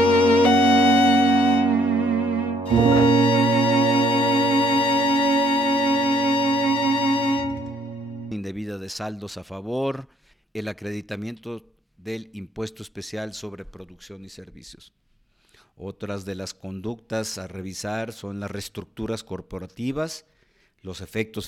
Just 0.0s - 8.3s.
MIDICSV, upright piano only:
0, 0, Header, 1, 2, 480
1, 0, Start_track
1, 0, Key_signature, -5, "minor"
1, 0, Tempo, 500000
1, 7981, End_track
2, 0, Start_track
2, 0, Title_t, "Upright piano"
2, 0, Program_c, 0, 0
2, 0, Control_c, 0, 64, 127
2, 0, Note_on_c, 0, 42, 49
2, 0, Note_on_c, 0, 58, 34
2, 0, Note_on_c, 0, 61, 34
2, 0, Note_on_c, 0, 70, 35
2, 2557, Note_off_c, 0, 58, 0
2, 2560, Note_off_c, 0, 61, 0
2, 2562, Note_off_c, 0, 70, 0
2, 2599, Note_on_c, 0, 46, 27
2, 2617, Note_off_c, 0, 42, 0
2, 2617, Control_c, 0, 64, 0
2, 2665, Note_on_c, 0, 58, 30
2, 2735, Note_on_c, 0, 61, 28
2, 2799, Note_on_c, 0, 70, 30
2, 2812, Control_c, 0, 64, 127
2, 2867, Note_on_c, 0, 73, 26
2, 7028, Note_off_c, 0, 46, 0
2, 7094, Note_off_c, 0, 58, 0
2, 7164, Note_off_c, 0, 61, 0
2, 7228, Note_off_c, 0, 70, 0
2, 7296, Note_off_c, 0, 73, 0
2, 7981, End_track
0, 0, End_of_file